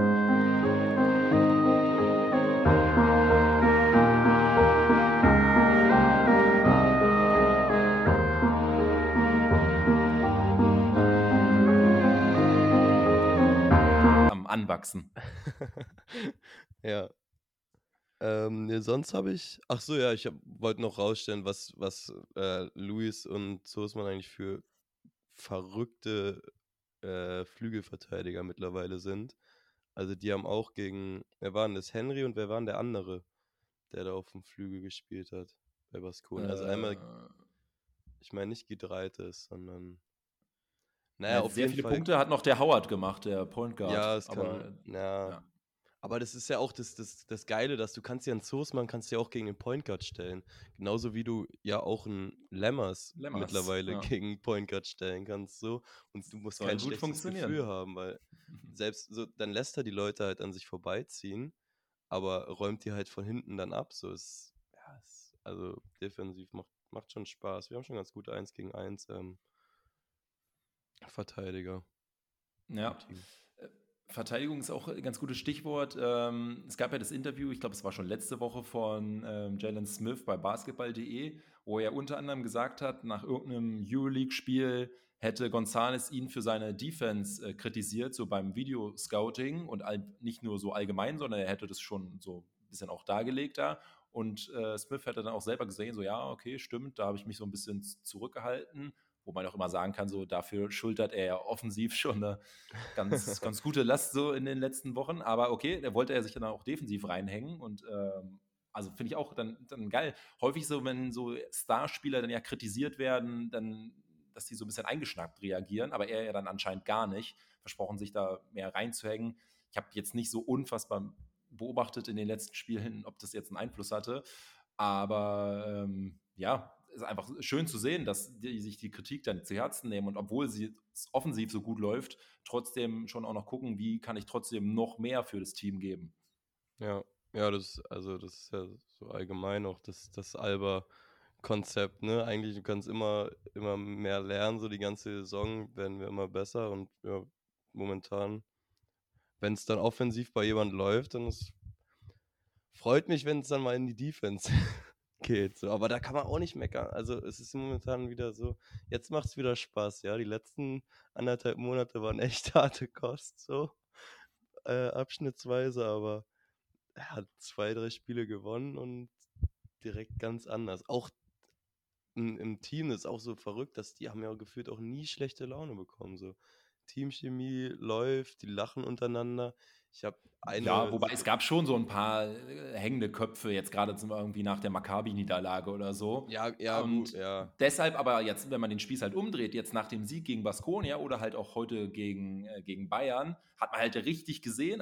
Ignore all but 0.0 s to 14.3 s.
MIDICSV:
0, 0, Header, 1, 6, 480
1, 0, Start_track
1, 0, Key_signature, -4, "major"
1, 0, Tempo, 691244
1, 1392, Tempo, 651466
1, 1875, Time_signature, 4, 2, 24, 8
1, 4272, Tempo, 744417
1, 4752, Tempo, 715137
1, 8112, Tempo, 683371
1, 9072, Tempo, 652884
1, 10000, End_track
2, 0, Start_track
2, 0, Title_t, "Oboe"
2, 0, Program_c, 0, 68
2, 0, Note_on_c, 0, 72, 43
2, 449, Note_on_c, 0, 73, 36
2, 459, Note_off_c, 0, 72, 0
2, 673, Note_on_c, 0, 72, 39
2, 683, Note_off_c, 0, 73, 0
2, 920, Note_on_c, 0, 75, 41
2, 931, Note_off_c, 0, 72, 0
2, 1632, Note_on_c, 0, 73, 39
2, 1643, Note_off_c, 0, 75, 0
2, 1868, Note_off_c, 0, 73, 0
2, 1872, Note_on_c, 0, 72, 48
2, 2569, Note_off_c, 0, 72, 0
2, 2577, Note_on_c, 0, 70, 49
2, 2811, Note_on_c, 0, 67, 49
2, 2822, Note_off_c, 0, 70, 0
2, 3763, Note_off_c, 0, 67, 0
2, 3767, Note_on_c, 0, 70, 63
2, 4259, Note_on_c, 0, 72, 50
2, 4270, Note_off_c, 0, 70, 0
2, 4502, Note_on_c, 0, 70, 48
2, 4512, Note_off_c, 0, 72, 0
2, 4736, Note_off_c, 0, 70, 0
2, 4740, Note_on_c, 0, 75, 55
2, 5448, Note_on_c, 0, 68, 42
2, 5458, Note_off_c, 0, 75, 0
2, 5692, Note_on_c, 0, 72, 46
2, 5702, Note_off_c, 0, 68, 0
2, 6015, Note_off_c, 0, 72, 0
2, 6177, Note_on_c, 0, 70, 34
2, 7355, Note_off_c, 0, 70, 0
2, 7624, Note_on_c, 0, 72, 45
2, 8109, Note_on_c, 0, 73, 41
2, 8119, Note_off_c, 0, 72, 0
2, 8355, Note_on_c, 0, 72, 42
2, 8366, Note_off_c, 0, 73, 0
2, 8591, Note_on_c, 0, 75, 46
2, 8601, Note_off_c, 0, 72, 0
2, 9322, Note_on_c, 0, 73, 44
2, 9333, Note_off_c, 0, 75, 0
2, 9561, Note_off_c, 0, 73, 0
2, 9564, Note_on_c, 0, 72, 58
2, 10000, Note_off_c, 0, 72, 0
2, 10000, End_track
3, 0, Start_track
3, 0, Title_t, "Violin section"
3, 0, Program_c, 1, 48
3, 192, Note_on_c, 1, 60, 25
3, 194, Note_on_c, 1, 63, 21
3, 676, Note_off_c, 1, 63, 0
3, 677, Note_off_c, 1, 60, 0
3, 684, Note_on_c, 1, 63, 25
3, 689, Note_on_c, 1, 60, 24
3, 1138, Note_off_c, 1, 63, 0
3, 1139, Note_off_c, 1, 60, 0
3, 1146, Note_on_c, 1, 63, 27
3, 1147, Note_on_c, 1, 60, 26
3, 1606, Note_off_c, 1, 60, 0
3, 1611, Note_off_c, 1, 63, 0
3, 1615, Note_on_c, 1, 60, 23
3, 1620, Note_on_c, 1, 63, 23
3, 1845, Note_off_c, 1, 63, 0
3, 1852, Note_on_c, 1, 58, 28
3, 1854, Note_on_c, 1, 63, 24
3, 1859, Note_off_c, 1, 60, 0
3, 2094, Note_off_c, 1, 58, 0
3, 2095, Note_off_c, 1, 63, 0
3, 2104, Note_on_c, 1, 58, 27
3, 2107, Note_on_c, 1, 63, 25
3, 2550, Note_off_c, 1, 63, 0
3, 2553, Note_off_c, 1, 58, 0
3, 2559, Note_on_c, 1, 63, 32
3, 2561, Note_on_c, 1, 58, 31
3, 3031, Note_off_c, 1, 58, 0
3, 3031, Note_off_c, 1, 63, 0
3, 3040, Note_on_c, 1, 58, 34
3, 3040, Note_on_c, 1, 63, 34
3, 3512, Note_off_c, 1, 63, 0
3, 3514, Note_off_c, 1, 58, 0
3, 3521, Note_on_c, 1, 63, 30
3, 3522, Note_on_c, 1, 58, 29
3, 3765, Note_off_c, 1, 63, 0
3, 3766, Note_off_c, 1, 58, 0
3, 4002, Note_on_c, 1, 58, 33
3, 4002, Note_on_c, 1, 63, 32
3, 4486, Note_off_c, 1, 63, 0
3, 4487, Note_off_c, 1, 58, 0
3, 4494, Note_on_c, 1, 63, 31
3, 4495, Note_on_c, 1, 58, 28
3, 4731, Note_off_c, 1, 63, 0
3, 4738, Note_on_c, 1, 63, 31
3, 4739, Note_on_c, 1, 60, 27
3, 4740, Note_off_c, 1, 58, 0
3, 4974, Note_off_c, 1, 63, 0
3, 4976, Note_off_c, 1, 60, 0
3, 4982, Note_on_c, 1, 63, 29
3, 4987, Note_on_c, 1, 60, 31
3, 5443, Note_off_c, 1, 63, 0
3, 5444, Note_off_c, 1, 60, 0
3, 5451, Note_on_c, 1, 63, 23
3, 5452, Note_on_c, 1, 60, 23
3, 5697, Note_off_c, 1, 60, 0
3, 5697, Note_off_c, 1, 63, 0
3, 5938, Note_on_c, 1, 58, 26
3, 5941, Note_on_c, 1, 63, 23
3, 6418, Note_off_c, 1, 58, 0
3, 6419, Note_off_c, 1, 63, 0
3, 6430, Note_on_c, 1, 63, 23
3, 6431, Note_on_c, 1, 58, 21
3, 6663, Note_off_c, 1, 58, 0
3, 6663, Note_off_c, 1, 63, 0
3, 6671, Note_on_c, 1, 58, 22
3, 6671, Note_on_c, 1, 63, 23
3, 6905, Note_off_c, 1, 58, 0
3, 6905, Note_off_c, 1, 63, 0
3, 6912, Note_on_c, 1, 58, 23
3, 6913, Note_on_c, 1, 63, 25
3, 7379, Note_off_c, 1, 58, 0
3, 7380, Note_off_c, 1, 63, 0
3, 7389, Note_on_c, 1, 63, 22
3, 7393, Note_on_c, 1, 58, 21
3, 7614, Note_off_c, 1, 63, 0
3, 7622, Note_on_c, 1, 63, 27
3, 7625, Note_off_c, 1, 63, 0
3, 7625, Note_on_c, 1, 63, 26
3, 7629, Note_off_c, 1, 58, 0
3, 8083, Note_off_c, 1, 63, 0
3, 8106, Note_on_c, 1, 61, 30
3, 8111, Note_on_c, 1, 65, 34
3, 8593, Note_off_c, 1, 61, 0
3, 8608, Note_on_c, 1, 60, 32
3, 8830, Note_on_c, 1, 58, 38
3, 8841, Note_off_c, 1, 60, 0
3, 9071, Note_off_c, 1, 58, 0
3, 9072, Note_off_c, 1, 65, 0
3, 9077, Note_on_c, 1, 63, 34
3, 9081, Note_on_c, 1, 60, 34
3, 9318, Note_on_c, 1, 61, 33
3, 9323, Note_off_c, 1, 60, 0
3, 9556, Note_off_c, 1, 63, 0
3, 9559, Note_off_c, 1, 61, 0
3, 9565, Note_on_c, 1, 63, 29
3, 9569, Note_off_c, 1, 63, 0
3, 9569, Note_on_c, 1, 63, 33
3, 10000, Note_off_c, 1, 63, 0
3, 10000, End_track
4, 0, Start_track
4, 0, Title_t, "Grand piano"
4, 0, Program_c, 2, 0
4, 0, Note_on_c, 2, 44, 31
4, 86, Control_c, 2, 64, 127
4, 197, Note_on_c, 2, 60, 26
4, 436, Note_on_c, 2, 68, 23
4, 593, Note_off_c, 2, 60, 0
4, 677, Note_on_c, 2, 60, 23
4, 829, Note_off_c, 2, 68, 0
4, 898, Note_off_c, 2, 44, 0
4, 910, Note_on_c, 2, 51, 24
4, 1063, Note_off_c, 2, 60, 0
4, 1146, Note_on_c, 2, 60, 21
4, 1292, Note_off_c, 2, 51, 0
4, 1372, Note_on_c, 2, 68, 27
4, 1531, Note_off_c, 2, 60, 0
4, 1624, Note_on_c, 2, 60, 29
4, 1769, Note_off_c, 2, 68, 0
4, 1869, Note_off_c, 2, 60, 0
4, 1869, Note_on_c, 2, 39, 40
4, 1889, Control_c, 2, 64, 0
4, 2004, Control_c, 2, 64, 127
4, 2102, Note_on_c, 2, 58, 32
4, 2346, Note_on_c, 2, 70, 29
4, 2486, Note_off_c, 2, 58, 0
4, 2587, Note_on_c, 2, 58, 26
4, 2725, Note_off_c, 2, 70, 0
4, 2788, Note_off_c, 2, 39, 0
4, 2811, Note_on_c, 2, 46, 34
4, 2963, Note_off_c, 2, 58, 0
4, 3045, Note_on_c, 2, 58, 31
4, 3198, Note_off_c, 2, 46, 0
4, 3281, Note_on_c, 2, 70, 31
4, 3438, Note_off_c, 2, 58, 0
4, 3520, Note_on_c, 2, 58, 34
4, 3674, Note_off_c, 2, 70, 0
4, 3769, Note_off_c, 2, 58, 0
4, 3769, Note_on_c, 2, 37, 47
4, 3791, Control_c, 2, 64, 0
4, 3909, Control_c, 2, 64, 127
4, 4012, Note_on_c, 2, 58, 36
4, 4272, Note_on_c, 2, 67, 35
4, 4407, Note_off_c, 2, 58, 0
4, 4504, Note_on_c, 2, 58, 31
4, 4657, Note_off_c, 2, 67, 0
4, 4722, Note_off_c, 2, 37, 0
4, 4750, Note_off_c, 2, 58, 0
4, 4752, Note_on_c, 2, 36, 37
4, 4766, Control_c, 2, 64, 0
4, 4892, Control_c, 2, 64, 127
4, 4988, Note_on_c, 2, 56, 31
4, 5215, Note_on_c, 2, 68, 32
4, 5361, Note_off_c, 2, 56, 0
4, 5449, Note_on_c, 2, 56, 28
4, 5605, Note_off_c, 2, 68, 0
4, 5678, Note_off_c, 2, 36, 0
4, 5694, Note_on_c, 2, 39, 32
4, 5701, Note_off_c, 2, 56, 0
4, 5720, Control_c, 2, 64, 0
4, 5848, Control_c, 2, 64, 127
4, 5936, Note_on_c, 2, 58, 24
4, 6178, Note_on_c, 2, 68, 23
4, 6330, Note_off_c, 2, 58, 0
4, 6428, Note_on_c, 2, 58, 20
4, 6572, Note_off_c, 2, 68, 0
4, 6641, Note_off_c, 2, 39, 0
4, 6663, Note_on_c, 2, 39, 29
4, 6671, Note_off_c, 2, 58, 0
4, 6686, Control_c, 2, 64, 0
4, 6814, Control_c, 2, 64, 127
4, 6908, Note_on_c, 2, 58, 22
4, 7147, Note_on_c, 2, 67, 23
4, 7290, Note_off_c, 2, 58, 0
4, 7391, Note_on_c, 2, 58, 26
4, 7534, Note_off_c, 2, 67, 0
4, 7599, Note_off_c, 2, 39, 0
4, 7632, Note_off_c, 2, 58, 0
4, 7641, Note_on_c, 2, 44, 38
4, 7645, Control_c, 2, 64, 0
4, 7748, Control_c, 2, 64, 127
4, 7875, Note_on_c, 2, 60, 28
4, 8119, Note_on_c, 2, 68, 29
4, 8261, Note_off_c, 2, 60, 0
4, 8371, Note_on_c, 2, 60, 26
4, 8504, Note_off_c, 2, 68, 0
4, 8573, Note_off_c, 2, 44, 0
4, 8612, Note_on_c, 2, 51, 32
4, 8746, Note_off_c, 2, 60, 0
4, 8850, Note_on_c, 2, 60, 29
4, 8986, Note_off_c, 2, 51, 0
4, 9092, Note_on_c, 2, 68, 28
4, 9229, Note_off_c, 2, 60, 0
4, 9335, Note_on_c, 2, 60, 34
4, 9473, Note_off_c, 2, 68, 0
4, 9568, Note_off_c, 2, 60, 0
4, 9570, Note_on_c, 2, 39, 47
4, 9572, Control_c, 2, 64, 0
4, 9706, Control_c, 2, 64, 127
4, 9814, Note_on_c, 2, 58, 36
4, 10000, Note_off_c, 2, 39, 0
4, 10000, Note_off_c, 2, 58, 0
4, 10000, End_track
5, 0, Start_track
5, 0, Title_t, "Viola section"
5, 0, Program_c, 3, 48
5, 195, Note_on_c, 3, 51, 25
5, 195, Note_on_c, 3, 56, 25
5, 674, Note_off_c, 3, 51, 0
5, 676, Note_off_c, 3, 56, 0
5, 682, Note_on_c, 3, 51, 25
5, 684, Note_on_c, 3, 56, 24
5, 1149, Note_off_c, 3, 51, 0
5, 1150, Note_off_c, 3, 56, 0
5, 1163, Note_on_c, 3, 56, 28
5, 1166, Note_on_c, 3, 51, 26
5, 1627, Note_off_c, 3, 56, 0
5, 1628, Note_off_c, 3, 51, 0
5, 1638, Note_on_c, 3, 51, 29
5, 1639, Note_on_c, 3, 56, 27
5, 1866, Note_off_c, 3, 51, 0
5, 1872, Note_off_c, 3, 56, 0
5, 1874, Note_on_c, 3, 51, 29
5, 1875, Note_on_c, 3, 58, 27
5, 2101, Note_off_c, 3, 51, 0
5, 2102, Note_off_c, 3, 58, 0
5, 2110, Note_on_c, 3, 51, 29
5, 2111, Note_on_c, 3, 58, 28
5, 2575, Note_off_c, 3, 51, 0
5, 2575, Note_off_c, 3, 58, 0
5, 2583, Note_on_c, 3, 58, 33
5, 2584, Note_on_c, 3, 51, 35
5, 3047, Note_off_c, 3, 58, 0
5, 3048, Note_off_c, 3, 51, 0
5, 3056, Note_on_c, 3, 51, 34
5, 3056, Note_on_c, 3, 58, 35
5, 3526, Note_off_c, 3, 58, 0
5, 3530, Note_off_c, 3, 51, 0
5, 3535, Note_on_c, 3, 58, 35
5, 3539, Note_on_c, 3, 51, 37
5, 3772, Note_off_c, 3, 58, 0
5, 3774, Note_off_c, 3, 51, 0
5, 4020, Note_on_c, 3, 55, 34
5, 4020, Note_on_c, 3, 58, 37
5, 4498, Note_off_c, 3, 55, 0
5, 4499, Note_off_c, 3, 58, 0
5, 4506, Note_on_c, 3, 55, 33
5, 4509, Note_on_c, 3, 58, 30
5, 4746, Note_off_c, 3, 55, 0
5, 4747, Note_off_c, 3, 58, 0
5, 4750, Note_on_c, 3, 56, 30
5, 4753, Note_on_c, 3, 51, 31
5, 4981, Note_off_c, 3, 56, 0
5, 4982, Note_off_c, 3, 51, 0
5, 4989, Note_on_c, 3, 56, 28
5, 4990, Note_on_c, 3, 51, 31
5, 5443, Note_off_c, 3, 56, 0
5, 5444, Note_off_c, 3, 51, 0
5, 5451, Note_on_c, 3, 56, 26
5, 5452, Note_on_c, 3, 51, 28
5, 5697, Note_off_c, 3, 51, 0
5, 5697, Note_off_c, 3, 56, 0
5, 5941, Note_on_c, 3, 51, 27
5, 5941, Note_on_c, 3, 56, 26
5, 6419, Note_off_c, 3, 51, 0
5, 6419, Note_off_c, 3, 56, 0
5, 6429, Note_on_c, 3, 51, 23
5, 6429, Note_on_c, 3, 56, 24
5, 6665, Note_off_c, 3, 51, 0
5, 6667, Note_off_c, 3, 56, 0
5, 6672, Note_on_c, 3, 55, 25
5, 6673, Note_on_c, 3, 51, 25
5, 6899, Note_off_c, 3, 55, 0
5, 6900, Note_off_c, 3, 51, 0
5, 6907, Note_on_c, 3, 55, 23
5, 6908, Note_on_c, 3, 51, 23
5, 7377, Note_off_c, 3, 55, 0
5, 7378, Note_off_c, 3, 51, 0
5, 7389, Note_on_c, 3, 51, 24
5, 7391, Note_on_c, 3, 55, 22
5, 7627, Note_off_c, 3, 51, 0
5, 7627, Note_off_c, 3, 55, 0
5, 7637, Note_on_c, 3, 56, 33
5, 7638, Note_on_c, 3, 60, 30
5, 7860, Note_off_c, 3, 56, 0
5, 7877, Note_on_c, 3, 55, 37
5, 8090, Note_off_c, 3, 60, 0
5, 8115, Note_off_c, 3, 55, 0
5, 8119, Note_on_c, 3, 56, 34
5, 8123, Note_on_c, 3, 53, 31
5, 8601, Note_off_c, 3, 53, 0
5, 8602, Note_on_c, 3, 51, 35
5, 9553, Note_off_c, 3, 51, 0
5, 9559, Note_on_c, 3, 58, 38
5, 9561, Note_on_c, 3, 51, 38
5, 9562, Note_off_c, 3, 56, 0
5, 9793, Note_off_c, 3, 51, 0
5, 9800, Note_on_c, 3, 53, 45
5, 10000, Note_off_c, 3, 53, 0
5, 10000, Note_off_c, 3, 58, 0
5, 10000, End_track
6, 0, Start_track
6, 0, Title_t, "Cello section"
6, 0, Program_c, 4, 48
6, 0, Note_on_c, 4, 44, 34
6, 373, Note_off_c, 4, 44, 0
6, 447, Note_on_c, 4, 44, 31
6, 854, Note_off_c, 4, 44, 0
6, 929, Note_on_c, 4, 44, 34
6, 1319, Note_off_c, 4, 44, 0
6, 1392, Note_on_c, 4, 44, 35
6, 1798, Note_off_c, 4, 44, 0
6, 1873, Note_on_c, 4, 39, 40
6, 2270, Note_off_c, 4, 39, 0
6, 2350, Note_on_c, 4, 39, 43
6, 2745, Note_off_c, 4, 39, 0
6, 2823, Note_on_c, 4, 39, 42
6, 3223, Note_off_c, 4, 39, 0
6, 3294, Note_on_c, 4, 39, 46
6, 3699, Note_off_c, 4, 39, 0
6, 3780, Note_on_c, 4, 37, 44
6, 4193, Note_off_c, 4, 37, 0
6, 4275, Note_on_c, 4, 37, 40
6, 4680, Note_off_c, 4, 37, 0
6, 4747, Note_on_c, 4, 36, 40
6, 5142, Note_off_c, 4, 36, 0
6, 5211, Note_on_c, 4, 36, 39
6, 5625, Note_off_c, 4, 36, 0
6, 5699, Note_on_c, 4, 39, 34
6, 6112, Note_off_c, 4, 39, 0
6, 6181, Note_on_c, 4, 39, 28
6, 6642, Note_off_c, 4, 39, 0
6, 6673, Note_on_c, 4, 41, 28
6, 6906, Note_on_c, 4, 39, 29
6, 6910, Note_off_c, 4, 41, 0
6, 7146, Note_off_c, 4, 39, 0
6, 7152, Note_on_c, 4, 43, 34
6, 7633, Note_off_c, 4, 43, 0
6, 7633, Note_on_c, 4, 44, 36
6, 9046, Note_off_c, 4, 44, 0
6, 9077, Note_on_c, 4, 41, 37
6, 9551, Note_off_c, 4, 41, 0
6, 9562, Note_on_c, 4, 39, 43
6, 10000, Note_off_c, 4, 39, 0
6, 10000, End_track
0, 0, End_of_file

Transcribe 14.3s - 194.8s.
am Anwachsen. ja, ähm, sonst habe ich. Ach so, ja, ich wollte noch rausstellen, was, was äh, Luis und Soßmann eigentlich für verrückte äh, Flügelverteidiger mittlerweile sind. Also die haben auch gegen, wer war denn das? Henry und wer war denn der andere, der da auf dem Flügel gespielt hat bei Baskonia? Also einmal, äh. ich meine nicht Gidreites, sondern naja, ja, auf sehr viele Fall. Punkte hat noch der Howard gemacht, der Point Guard. Ja, es kann, aber, ja, ja. Aber das ist ja auch das, das, das Geile, dass du kannst ja einen Soßmann kannst ja auch gegen den Point Guard stellen. Genauso wie du ja auch einen Lemmers, Lemmers mittlerweile ja. gegen Point Guard stellen kannst. So. Und du musst Soll kein schlechtes Gefühl haben, weil selbst so, dann lässt er die Leute halt an sich vorbeiziehen, aber räumt die halt von hinten dann ab. So ist, ja, ist, also defensiv macht, macht schon Spaß. Wir haben schon ganz gute 1 gegen 1 ähm, Verteidiger. Ja. Verteidigung ist auch ein ganz gutes Stichwort. Ähm, es gab ja das Interview, ich glaube, es war schon letzte Woche von ähm, Jalen Smith bei basketball.de, wo er unter anderem gesagt hat, nach irgendeinem Euroleague-Spiel hätte González ihn für seine Defense äh, kritisiert, so beim Videoscouting und nicht nur so allgemein, sondern er hätte das schon so ein bisschen auch dargelegt da. Und äh, Smith hätte dann auch selber gesehen, so ja, okay, stimmt, da habe ich mich so ein bisschen zurückgehalten wo man auch immer sagen kann, so dafür schultert er ja offensiv schon eine ganz, ganz gute Last so in den letzten Wochen. Aber okay, da wollte er sich dann auch defensiv reinhängen und ähm, also finde ich auch dann, dann geil. Häufig so, wenn so Starspieler dann ja kritisiert werden, dann, dass die so ein bisschen eingeschnappt reagieren, aber er ja dann anscheinend gar nicht, versprochen sich da mehr reinzuhängen. Ich habe jetzt nicht so unfassbar beobachtet in den letzten Spielen, ob das jetzt einen Einfluss hatte. Aber ähm, ja, ist einfach schön zu sehen, dass die sich die Kritik dann zu Herzen nehmen und obwohl sie offensiv so gut läuft, trotzdem schon auch noch gucken, wie kann ich trotzdem noch mehr für das Team geben. Ja, ja, das also das ist ja so allgemein auch das, das Alba Konzept, ne? Eigentlich du kannst immer immer mehr lernen, so die ganze Saison werden wir immer besser und ja, momentan wenn es dann offensiv bei jemand läuft, dann ist freut mich, wenn es dann mal in die Defense geht. So. Aber da kann man auch nicht meckern. Also es ist momentan wieder so, jetzt macht es wieder Spaß, ja. Die letzten anderthalb Monate waren echt harte Kost, so äh, abschnittsweise, aber er hat zwei, drei Spiele gewonnen und direkt ganz anders. Auch im Team ist auch so verrückt, dass die haben ja gefühlt auch nie schlechte Laune bekommen. So. Teamchemie läuft, die lachen untereinander. Ich habe eine. Ja, wobei es gab schon so ein paar äh, hängende Köpfe, jetzt gerade irgendwie nach der Maccabi-Niederlage oder so. Ja, ja, und gut, ja. Deshalb aber jetzt, wenn man den Spieß halt umdreht, jetzt nach dem Sieg gegen Baskonia oder halt auch heute gegen, äh, gegen Bayern, hat man halt richtig gesehen.